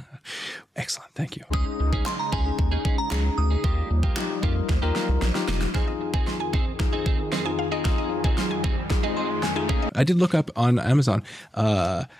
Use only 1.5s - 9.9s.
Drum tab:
CP |----x-------x---|----x-----------|----------------|----------------|
SD |----o-------o---|----o---o-o-oooo|o---o---o---o---|o---o---o---o---|
BD |o--o--o-o-o-----|o--o--o-o-------|o--o--o-o-o-----|o--o--o-o-----o-|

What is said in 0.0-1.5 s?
Excellent, thank you.